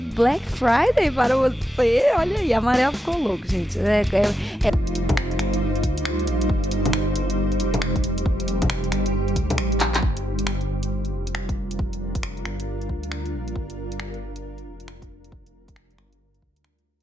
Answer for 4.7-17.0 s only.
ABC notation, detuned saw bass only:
X:1
M:4/4
L:1/16
Q:"Swing 16ths" 1/4=136
K:Gm
V:1 name="Detuned saw bass" clef=bass
F,,,6 G,,,4 D,,4 B,,,2 | G,,,6 G,,,4 F,,,6- | F,,,6 G,,,4 D,,2 A,,,2 B,,,2 | G,,,6 G,,,4 F,,,6- |
F,,,6 G,,,4 D,,4 B,,,2 | G,,,6 G,,,4 F,,,6- | F,,,6 G,,,4 D,,4- D,, z |]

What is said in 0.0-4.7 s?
Black Friday para você. Olha aí, amarelo ficou louco, gente. É, é,